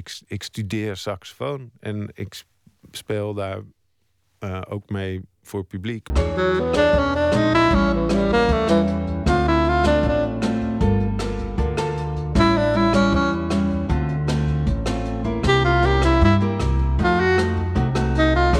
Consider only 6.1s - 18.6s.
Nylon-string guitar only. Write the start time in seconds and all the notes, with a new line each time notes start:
6.16 E3 D4 G#4 C#5
6.74 D4 G#4 C#5
6.93 B2
7.32 G#3 C4 D4
7.71 A2 G3 C#4 E4
8.10 G3 C#4 E4
8.49 E3
8.68 G3 C#4 E4
9.27 D3 A3 C4 F4
9.84 A3 C4 F4
10.04 A2
10.43 A3 C4 F4
10.81 G3 A#3 F4 A4
11.19 A#3 F4 A4
11.57 D3 A#3 F4 A4
11.77 A#3 F4 A4
12.35 A2 G3 C#4 E4
12.74 G3 C#4 E4
12.93 G3 C#4 E4
13.12 E3
13.50 G3 C#4 E4
13.89 D3 A3 C4 F4
14.27 A3 C4 F4
14.67 A2
14.86 A3 C4 F4
15.24 A#3 E4
15.44 C3
15.82 A#3 C#4 E4
16.22 G3
16.41 A#3 E4 G4
16.99 F3 A3 D#4 F#4
17.37 A3 D#4 F#4
17.75 C3 A3 D#4 F#4
17.95 A3 D#4 F#4
18.52 E3 D4 G#4 C#5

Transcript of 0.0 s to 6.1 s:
Ik, ik studeer saxofoon. En ik speel daar eh, ook mee voor publiek.